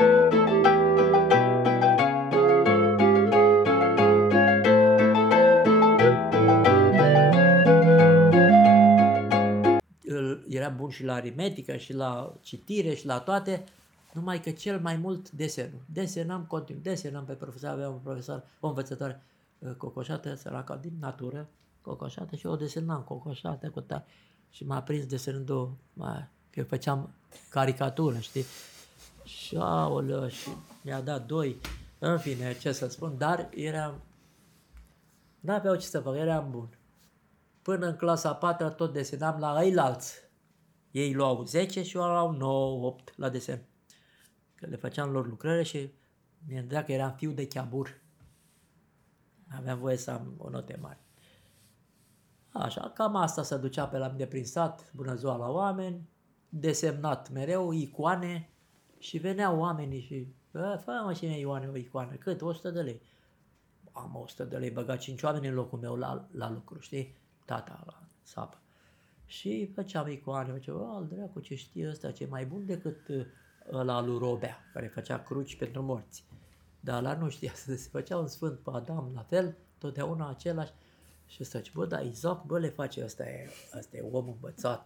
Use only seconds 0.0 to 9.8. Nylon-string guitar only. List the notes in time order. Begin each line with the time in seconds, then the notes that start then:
Already playing: A3 C4 E4
0.00 E2
0.31 A3 C4 E4
0.65 E2
0.99 G3 B3 E4
1.33 B2
1.65 G3 B3 E4
1.99 C#3
2.31 F3 C#4 F4
2.66 G#2
2.99 G#3 C#4 F4
3.32 G#2
3.65 F3 C#4 F4
3.98 G#2
4.31 G#3 C#4 F4
4.65 A2
4.99 A3 C4 E4
5.32 E2
5.65 A3 C4 E4
5.99 E2
6.32 G3 B3 E4
6.66 B2
6.99 G3 B3 E4
7.32 C#3
7.65 G#3 C#4 F5
7.98 G#2
8.31 G#3 C#4 F4
8.65 G#2
8.98 G#3 C#4 F4
9.31 G#2
9.64 G#3 C#4 F4